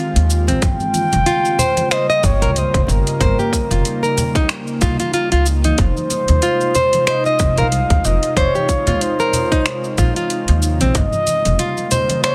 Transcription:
Already playing: D#3 G#3 C4 F4
0.16 D#2, closed hi-hat, cabasa
0.30 cabasa
0.47 A#1 C4, closed hi-hat, high conga, cabasa
0.62 G1 C#3 G3 A#3 G5, kick, closed hi-hat, cabasa
0.80 high conga, cabasa
0.94 closed hi-hat, high conga, cabasa
1.12 F1, closed hi-hat, muted conga, low conga, cabasa
1.26 F4, closed hi-hat, cabasa
1.45 muted conga, cabasa
1.59 C5, closed hi-hat, low conga, cabasa
1.77 closed hi-hat, muted conga, high conga, cabasa
1.91 C5 D#5, finger snap, closed hi-hat, cabasa
2.10 D#5, cabasa
2.23 G1 C#5, kick, cabasa
2.42 C#2 A#4, closed hi-hat, cabasa
2.56 C5, closed hi-hat, cabasa
2.74 F1, kick, closed hi-hat, cabasa
2.83 C5, low conga
2.88 G1 A#4, cabasa
3.07 closed hi-hat, cabasa
3.20 G1 D#4 C5, kick, closed hi-hat, cabasa
3.38 G4, muted conga, high conga, cabasa
3.53 kick, closed hi-hat, cabasa
3.71 F1 F4, closed hi-hat, muted conga, low conga, cabasa
3.85 closed hi-hat, cabasa
4.03 A#4, muted conga, cabasa
4.18 closed hi-hat, low conga, cabasa
4.35 D#4, kick, closed hi-hat, muted conga, cabasa
4.49 finger snap, closed hi-hat, cabasa
4.67 cabasa
4.81 C2 F4, kick, closed hi-hat, cabasa
5.00 F4, closed hi-hat, high conga, cabasa
5.14 F4, closed hi-hat, cabasa
5.32 C#2 F4, closed hi-hat, cabasa
5.46 cabasa
5.64 D#4, closed hi-hat, high conga, cabasa
5.78 F1 C3 G#3 F4 C5, kick, closed hi-hat, cabasa
5.97 high conga, cabasa
6.10 closed hi-hat, high conga, cabasa
6.28 D#2, closed hi-hat, muted conga, low conga, cabasa
6.42 F4, closed hi-hat, cabasa
6.61 muted conga, cabasa
6.75 C5, closed hi-hat, low conga, cabasa
6.93 closed hi-hat, muted conga, high conga, cabasa
7.07 C5 D#5, finger snap, closed hi-hat, cabasa
7.26 D#5, cabasa
7.39 F1, kick, cabasa
7.58 C2 A#4 F5, closed hi-hat, cabasa
7.72 closed hi-hat, cabasa
7.90 D#2, kick, closed hi-hat, cabasa
8.04 F1 D#5, low conga, cabasa
8.23 closed hi-hat, cabasa
8.36 F1 C5 C#5, kick, closed hi-hat, cabasa
8.55 G4, muted conga, high conga, cabasa
8.69 kick, closed hi-hat, cabasa
8.87 D#2 F4, closed hi-hat, muted conga, low conga, cabasa
9.01 C5, closed hi-hat, cabasa
9.19 A#4, muted conga, cabasa
9.33 closed hi-hat, low conga, cabasa
9.52 D#4, kick, closed hi-hat, muted conga, cabasa
9.66 finger snap, closed hi-hat, cabasa
9.84 cabasa
9.98 A#1 F4, kick, cabasa
10.16 F4, closed hi-hat, high conga, cabasa
10.30 closed hi-hat, cabasa
10.48 D#2, closed hi-hat, cabasa
10.62 cabasa
10.80 A#1 C4, closed hi-hat, high conga, cabasa
10.95 G1 C#3 G3 A#3 F4 D#5, kick, closed hi-hat, cabasa
11.13 high conga, cabasa
11.27 closed hi-hat, high conga, cabasa
11.45 F1, closed hi-hat, muted conga, low conga, cabasa
11.59 F4, closed hi-hat, cabasa
11.77 muted conga, cabasa
11.91 C5, closed hi-hat, low conga, cabasa
12.09 closed hi-hat, muted conga, high conga, cabasa
12.24 C5 C#5, finger snap, closed hi-hat, cabasa

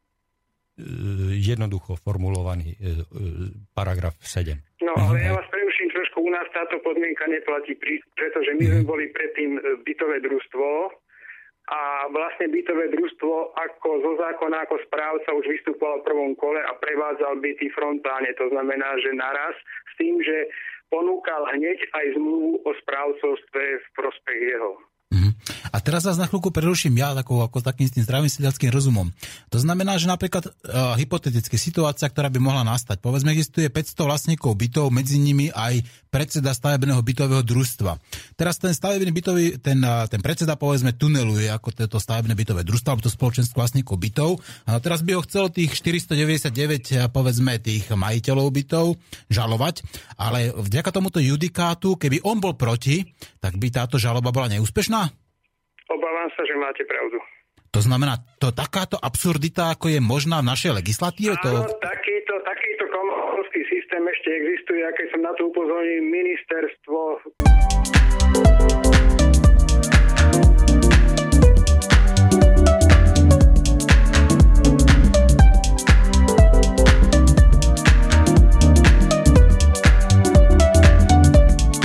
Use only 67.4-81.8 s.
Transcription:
67.46 A1 G3 C4 G5 B5, kick, closed hi-hat, cabasa
67.61 cabasa
67.70 G1, open hi-hat
67.85 closed hi-hat, cabasa
67.95 kick, clap, closed hi-hat, cabasa
68.11 cabasa
68.20 C2, open hi-hat
68.35 C4 G4 A4 B4, closed hi-hat, cabasa
68.45 E5, kick, closed hi-hat, cabasa
68.59 G1 C4 G4 A4 B4, cabasa
68.70 open hi-hat
68.84 A1 C4 G4 A4 C5, closed hi-hat, cabasa
68.94 kick, clap, closed hi-hat, cabasa
69.10 cabasa
69.19 C2 D#3 A#3 C4 D#4 D5, open hi-hat
69.34 closed hi-hat, cabasa
69.44 C2 D5, kick, closed hi-hat, cabasa
69.59 cabasa
69.69 A#1, open hi-hat
69.83 closed hi-hat, cabasa
69.93 kick, clap, closed hi-hat, cabasa
70.09 cabasa
70.18 D#2, clap, open hi-hat
70.33 D#3 A#3 C4 F4, closed hi-hat, cabasa
70.43 kick, closed hi-hat, cabasa
70.58 A#1, cabasa
70.68 A#1 D#3 A#3 C4 D4, open hi-hat
70.83 A#1 D#3 A#3 C4 F4, closed hi-hat, cabasa
70.92 kick, clap, closed hi-hat, cabasa
71.08 cabasa
71.17 D5, open hi-hat
71.32 C2 D#3 A#3 C4 D4, closed hi-hat, cabasa
71.42 E2 G3 B4 F#5, kick, closed hi-hat, cabasa
71.57 muted conga, cabasa
71.67 D2, open hi-hat
71.82 closed hi-hat, cabasa
71.92 kick, clap, closed hi-hat, cabasa
72.07 cabasa
72.17 G2, open hi-hat
72.31 G3 D4 E4 F#4, closed hi-hat, high conga, cabasa
72.41 D5, kick, closed hi-hat, cabasa
72.56 D2 G3 D4 E4 F#4, cabasa
72.66 E5, open hi-hat
72.81 E2 G3 D4 E4 G4, closed hi-hat, cabasa
72.91 D5, kick, clap, closed hi-hat, cabasa
73.06 high conga, cabasa
73.15 E2 D3 A3 B3 D4, open hi-hat, muted conga
73.30 C#5, closed hi-hat, low conga, cabasa
73.41 B1 A3 D4 C#5, kick, closed hi-hat, cabasa
73.56 muted conga, cabasa
73.65 A1, open hi-hat
73.80 closed hi-hat, cabasa
73.90 kick, clap, closed hi-hat, cabasa
74.06 cabasa
74.15 D2, clap, open hi-hat
74.30 D3 A3 B3 E4, closed hi-hat, high conga, cabasa
74.40 kick, closed hi-hat, muted conga, cabasa
74.55 A1, cabasa
74.65 D3 A3 B3 C#4, open hi-hat
74.79 B1, closed hi-hat, cabasa
74.89 D3 A3 B3 C#4, kick, clap, closed hi-hat, cabasa
75.04 muted conga, high conga, cabasa
75.14 B1 D5, open hi-hat
75.29 closed hi-hat, low conga, cabasa
75.39 A1 G3 C4 G5 B5, kick, closed hi-hat, cabasa
75.54 muted conga, cabasa
75.64 G1, open hi-hat
75.79 closed hi-hat, cabasa
75.88 kick, clap, closed hi-hat, cabasa
76.04 cabasa
76.13 C2, open hi-hat
76.28 C4 G4 A4 B4, closed hi-hat, high conga, cabasa
76.38 E5, kick, closed hi-hat, cabasa
76.53 G1 C4 G4 A4 B4, cabasa
76.63 open hi-hat
76.78 A1 C4 G4 A4 C5, closed hi-hat, cabasa
76.87 kick, clap, closed hi-hat, cabasa
77.02 high conga, cabasa
77.12 C2 D#3 A#3 C4 D#4 D5, open hi-hat, muted conga
77.27 closed hi-hat, low conga, cabasa
77.37 C2 D5, kick, closed hi-hat, cabasa
77.52 muted conga, low conga, cabasa
77.62 A#1, open hi-hat
77.77 closed hi-hat, cabasa
77.87 kick, clap, closed hi-hat, cabasa
78.02 cabasa
78.11 D#2, clap, open hi-hat
78.26 D#3 A#3 C4 F4, closed hi-hat, high conga, cabasa
78.36 kick, closed hi-hat, muted conga, cabasa
78.51 A#1, cabasa
78.61 D#2 D#3 A#3 C4 D4, open hi-hat
78.76 A#1 D#3 A#3 C4 F4, closed hi-hat, cabasa
78.86 kick, clap, closed hi-hat, cabasa
79.01 muted conga, high conga, cabasa
79.11 D#5, open hi-hat
79.26 C2 D#3 A#3 C4 D4, closed hi-hat, low conga, cabasa
79.36 E2 G3 B4 F#5, kick, closed hi-hat, cabasa
79.50 muted conga, cabasa
79.60 D2, open hi-hat
79.75 closed hi-hat, cabasa
79.85 kick, clap, closed hi-hat, cabasa
80.01 cabasa
80.10 G2, open hi-hat
80.25 G3 D4 E4 F#4, closed hi-hat, high conga, cabasa
80.35 D5, kick, closed hi-hat, cabasa
80.50 D2 G3 D4 E4 F#4, cabasa
80.60 E5, open hi-hat
80.74 E2 G3 D4 E4 G4, closed hi-hat, cabasa
80.84 D5, kick, clap, closed hi-hat, cabasa
80.99 high conga, cabasa
81.09 E2 D3 A3 B3 D4 F#5, open hi-hat, muted conga
81.24 closed hi-hat, low conga, cabasa
81.34 B1 A3 D4 D5 C#6, kick, closed hi-hat, cabasa
81.49 muted conga, cabasa
81.59 A1, open hi-hat
81.74 closed hi-hat, cabasa

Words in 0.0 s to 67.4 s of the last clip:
jednoducho formulovaný paragraf 7. No, ale ja vás. U nás táto podmienka neplatí, pretože my sme boli predtým e, bytové družstvo a vlastne bytové družstvo ako zo zákona, ako správca už vystupoval v prvom kole a prevádzal byty frontálne. To znamená, že naraz s tým, že ponúkal hneď aj zmluvu o správcovstve v prospech jeho. A teraz vás na chvíľku preruším ja ako, ako takým tým zdravým sedliackým rozumom. To znamená, že napríklad uh, hypoteticky situácia, ktorá by mohla nastať. Povedzme, existuje 500 vlastníkov bytov, medzi nimi aj predseda stavebného bytového družstva. Teraz ten stavebný bytový, ten, uh, ten predseda povedzme tuneluje ako toto stavebné bytové družstvo, alebo to spoločenstvo vlastníkov bytov. A teraz by ho chcelo tých 499 uh, povedzme tých majiteľov bytov žalovať, ale vďaka tomuto judikátu, keby on bol proti, tak by táto žaloba bola neúspešná? Obávam sa, že máte pravdu. To znamená, to takáto absurdita, ako je možná v našej legislatíve, to... Áno, takýto, takýto komorský systém ešte existuje, a keď som na to upozornil ministerstvo